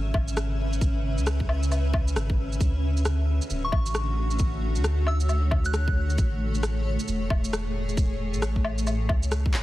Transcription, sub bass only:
0.00 0.13 G#1 loud
0.14 1.19 G#1 loud
1.17 2.15 C#2 loud
2.16 2.59 G#1 loud
2.61 3.40 D2 loud
3.50 3.71 D1 loud
3.72 4.78 A1 loud
4.76 6.18 D2 loud
6.18 6.98 A1 medium
7.08 7.29 E1 loud
7.30 8.36 E1 loud
8.34 9.09 A1 medium
9.09 9.56 C#2 medium
9.54 9.63 E1 medium

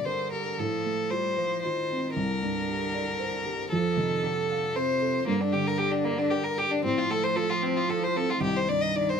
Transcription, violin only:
0.05 0.31 C5 soft
0.32 0.60 A#4 soft
0.59 1.12 A4 soft
1.10 1.62 C5 soft
1.63 2.14 C5 soft
2.15 3.68 A#4 soft
3.72 4.77 A4 medium
4.76 5.27 C5 medium
5.27 5.42 A#3 medium
5.41 5.54 D4 medium
5.52 5.68 G4 medium
5.67 5.79 A#4 medium
5.78 5.92 G4 medium
5.91 6.06 D4 soft
6.04 6.20 A#3 medium
6.18 6.32 D4 medium
6.30 6.45 G4 medium
6.44 6.59 A#4 medium
6.58 6.72 G4 medium
6.71 6.84 D4 medium
6.84 6.99 C4 medium
6.97 7.12 F4 medium
7.10 7.25 A4 medium
7.24 7.38 C5 medium
7.36 7.51 A4 medium
7.50 7.64 F4 medium
7.63 7.78 C4 medium
7.77 7.91 F4 medium
7.89 8.05 A4 medium
8.03 8.18 C5 medium
8.16 8.32 A4 medium
8.30 8.42 F4 medium
8.42 8.58 G4 medium
8.56 8.70 C5 medium
8.68 8.83 D5 medium
8.81 8.97 D#5 medium
8.96 9.11 D5 soft
9.09 9.20 C5 soft

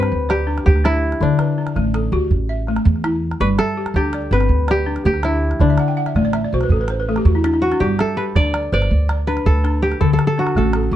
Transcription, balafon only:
0.00 0.48 C4 medium
0.00 0.30 B4 medium
0.00 0.28 D5 medium
0.29 0.84 D5 medium
0.47 0.83 D4 medium
0.84 1.21 D4 medium
1.21 1.58 D3 medium
1.40 1.94 B4 medium
1.58 2.13 D4 medium
1.76 2.13 A3 medium
1.95 2.49 A4 medium
2.13 2.31 F#4 medium
2.13 2.49 G4 medium
2.49 3.04 E5 medium
2.68 3.04 A3 medium
3.04 3.41 E4 medium
3.41 3.77 G3 medium
3.59 4.14 E5 medium
3.77 4.32 G4 medium
3.97 4.33 D4 medium
4.14 4.67 D5 medium
4.32 4.87 C4 medium
4.32 4.69 B4 medium
4.69 5.24 D5 medium
4.86 5.23 D4 medium
5.24 5.61 D4 medium
5.61 5.97 D3 medium
5.70 5.87 E5 medium
5.79 5.96 F#5 medium
5.88 6.05 G5 medium
5.97 6.14 F#5 medium
6.07 6.23 E5 medium
6.16 6.52 A3 medium
6.16 6.24 D5 medium
6.25 6.42 D5 medium
6.34 6.51 E5 medium
6.44 6.61 D5 medium
6.54 6.71 F#4 medium
6.54 6.70 C5 medium
6.63 6.79 B4 medium
6.72 6.88 A4 medium
6.81 6.97 B4 medium
6.90 7.07 C5 medium
7.00 7.16 B4 medium
7.09 7.45 A3 medium
7.09 7.25 A4 medium
7.18 7.34 G4 medium
7.26 7.43 F#4 medium
7.35 7.43 E4 medium
7.44 7.61 D4 medium
7.44 7.53 E4 medium
7.54 7.70 E4 medium
7.63 7.80 F#4 medium
7.72 7.89 D4 medium
7.81 8.18 G3 medium
7.99 8.54 E5 medium
8.17 8.72 G4 medium
8.36 8.72 D4 medium
8.54 9.09 D5 medium
8.73 9.09 B4 medium
8.73 9.27 C5 medium
9.10 9.64 D5 medium
9.28 9.63 D4 medium
9.64 10.01 D4 medium
10.01 10.37 D3 medium
10.38 10.93 D4 medium
10.56 10.93 A3 medium
10.75 10.96 A4 medium

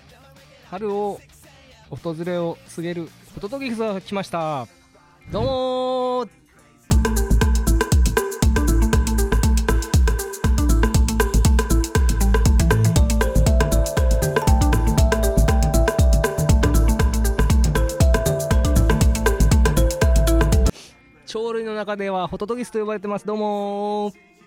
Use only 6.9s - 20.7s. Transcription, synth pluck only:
6.91 7.04 A3 medium
7.05 7.15 A3 medium
7.16 7.29 G4 medium
7.42 7.54 A3 loud
7.67 7.74 E4 medium
8.17 8.30 G4 medium
8.42 8.55 A3 loud
8.57 8.63 D4 loud
8.68 8.81 E4 medium
8.82 8.92 A3 medium
8.93 9.05 A3 medium
9.07 9.17 A3 medium
9.18 9.31 G4 medium
9.43 9.56 A3 loud
9.68 9.76 E4 medium
10.19 10.31 G4 medium
10.44 10.57 A3 loud
10.58 10.64 D4 loud
10.69 10.83 E4 medium
10.83 10.93 A3 medium
10.95 11.07 A3 medium
11.09 11.19 A3 medium
11.20 11.32 G4 medium
11.45 11.58 A3 loud
11.70 11.78 E4 medium
12.21 12.34 G3 medium
12.46 12.58 A3 medium
12.60 12.70 E3 loud
12.71 12.84 A4 medium
12.85 12.96 E3 medium
12.96 13.09 A3 medium
13.10 13.20 A3 medium
13.22 13.34 G4 medium
13.46 13.59 A3 loud
13.72 13.79 E4 medium
14.22 14.35 G4 medium
14.47 14.60 A3 loud
14.61 14.67 D4 loud
14.73 14.86 E4 medium
14.87 14.97 A3 medium
14.98 15.11 A3 medium
15.12 15.22 A3 medium
15.23 15.36 G4 medium
15.48 15.61 A3 loud
15.74 15.81 E4 medium
16.24 16.36 G4 medium
16.49 16.62 A3 loud
16.63 16.69 D4 loud
16.74 16.87 E4 medium
16.88 16.98 A3 medium
16.99 17.12 A3 medium
17.13 17.24 A3 medium
17.24 17.37 G4 medium
17.50 17.62 A3 loud
17.75 17.83 E4 medium
18.26 18.38 G4 medium
18.51 18.63 A3 loud
18.65 18.71 D4 loud
18.76 18.89 E4 medium
18.90 19.00 A3 medium
19.01 19.14 A3 medium
19.15 19.25 A3 medium
19.27 19.39 G4 medium
19.52 19.64 A3 loud
19.77 19.84 E4 medium
20.27 20.41 E4 loud
20.52 20.65 G3 medium
20.66 20.70 E4 medium

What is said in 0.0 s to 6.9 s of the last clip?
春を訪れを告げるホトトギスが来ました。どうもー。